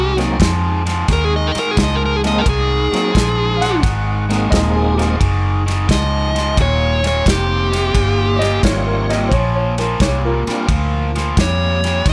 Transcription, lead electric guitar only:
Already playing: F#4
1.13 A#4
1.25 G#4
1.36 D#5
1.48 A#4
1.59 A#4
1.71 G#4
1.84 D#5
1.95 A#4
2.05 A#4
2.16 G#4
2.27 D#5
2.38 A#4
2.49 G#4
5.92 D#5
6.62 C#5
7.07 C#5
7.29 G4
11.41 C#5
12.09 D#5

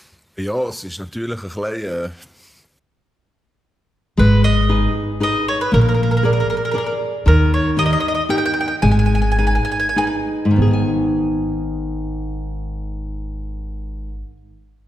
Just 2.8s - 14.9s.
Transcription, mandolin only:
4.19 B4
4.44 D#5
5.23 D#5
5.48 C#5
5.61 B4
5.74 A#4
5.81 A#4
5.89 A#4
5.94 A#4
6.03 A#4
6.11 A#4
6.17 A#4
6.25 A#4
6.33 A#4
6.40 A#4
6.50 A#4
6.57 A#4
6.65 A#4
6.71 A#4
6.78 A#4
6.86 A#4
7.28 A#4
7.54 C#5
7.79 D#5
7.86 D#5
7.93 D#5
8.00 D#5
8.08 D#5
8.15 D#5
8.30 G5
8.38 G5
8.46 G5
8.54 G5
8.61 G5
8.68 G5
8.82 G#5
8.91 G#5
8.99 G#5
9.06 G#5
9.15 G#5
9.22 G#5
9.32 G#5
9.39 G#5
9.47 G#5
9.55 G#5
9.65 G#5
9.72 G#5
9.80 G#5
9.89 G#5
9.98 G#5
10.07 G#5

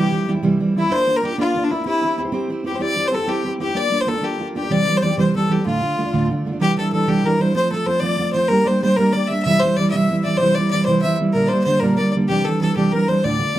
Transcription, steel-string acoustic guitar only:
Already playing: C3 E3 G3 C4 E4
0.12 E3 G3 C4 E4
0.27 E3 G3 C4 E4
0.34 G3 C4 E4
0.42 C3 E3 G3 C4 E4
0.60 E3 G3 C4 E4
0.75 E3 G3 C4 E4
0.82 G3 C4 E4
0.89 A#3 D4 F4 A#4
1.07 A#3 D4 F4 A#4
1.23 A#3 D4 F4 A#4
1.30 D4 F4 A#4
1.38 A#3 D4 F4 A#4
1.56 A#3 D4 F4 A#4
1.71 A#3 D4 F4 A#4
1.78 D4 F4 A#4
1.85 C4 E4 G4 C5
2.03 C4 E4 G4 C5
2.18 C4 E4 G4 C5
2.25 E4 G4 C5
2.32 C4 E4 G4 C5
2.50 C4 E4 G4 C5
2.64 C4 E4 G4 C5
2.71 E4 G4 C5
2.79 C4 E4 G4 C5
2.96 C4 E4 C5
3.12 C4 E4 G4 C5
3.19 E4 G4 C5
3.27 C4 E4 G4 C5
3.44 C4 E4 G4 C5
3.60 C4 E4 G4 C5
3.67 E4 G4 C5
3.75 A#3 D4 F4 A#4
3.91 A#3 D4 F4 A#4
4.06 A#3 D4 F4 A#4
4.14 D4 F4 A#4
4.21 A#3 D4 F4 A#4
4.39 A#3 D4 F4 A#4
4.55 A#3 D4 F4 A#4
4.62 D4 F4 A#4
4.70 C3 E3 G3 C4 G4
4.86 E3 G3 C4 G4
5.03 E3 G3 C4 G4
5.09 G3 C4 G4
5.17 C3 E3 G3 C4 G4
5.35 E3 G3 C4 G4
5.49 E3 G3 C4 G4
5.57 G3 C4 G4
5.65 D2 A2 D3 A3 D4 F4
5.82 D3 D4 F4
5.97 D3 A3 D4 F4
6.05 D3 A3 D4 F4
6.13 D2 A2 D3 A3 D4 F4
6.30 D3 A3 D4 F4
6.45 D3 A3 D4 F4
6.52 D3 A3 D4 F4
6.59 C3 E3 G3 D4 E4
6.77 E3 G3 D4 E4
6.92 E3 G3 D4 E4
7.07 C3 E3 G3 D4 E4
7.24 E3 G3 D4 E4
7.39 E3 G3 D4 E4
7.54 F3 A3 C4 F4
7.72 F3 A3 C4 F4
7.86 F3 A3 C4 F4
8.01 F3 A3 C4 F4
8.19 F3 A3 C4 F4
8.34 F3 A3 C4 F4
8.50 G3 A#3 D4 G4
8.65 G3 A#3 D4 G4
8.83 G3 A#3 D4 G4
8.98 G3 A#3 D4 G4
9.14 G3 A#3 D4 G4
9.30 G3 A#3 D4 G4
9.46 C3 E3 G3 C4 E4
9.62 E3 C4 E4
9.77 E3 G3 C4 E4
9.93 C3 E3 G3 C4 E4
10.09 E3 G3 C4 E4
10.25 E3 G3 C4 E4
10.40 C3 E3 G3 C4 E4
10.57 E3 G3 C4 E4
10.73 E3 G3 C4 E4
10.87 C3 E3 G3 C4 E4
11.04 E3 G3 C4 E4
11.20 E3 G3 C4 E4
11.34 A#2 D3 G3 A#3 D4
11.50 D3 G3 A#3 D4
11.66 D3 G3 A#3 D4
11.82 A#2 D3 G3 A#3 D4
11.98 D3 G3 A#3 D4
12.15 D3 G3 A#3 D4
12.29 C3 E3 G3 C4 D4
12.45 E3 G3 C4 D4
12.60 E3 G3 C4 D4
12.76 C3 E3 G3 C4 D4
12.93 E3 G3 C4 D4
13.08 E3 G3 C4 D4
13.24 D2 A2 D3 A3 D4 F4
13.39 D3 A3 D4 F4
13.54 D3

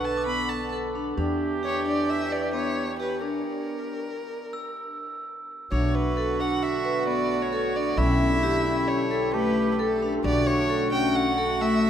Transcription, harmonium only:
Already playing: D3 B3 A4
1.17 E3 D4 G4
5.72 D3 A3 B3 F#4
7.99 G4
10.24 D3 A3 F#4

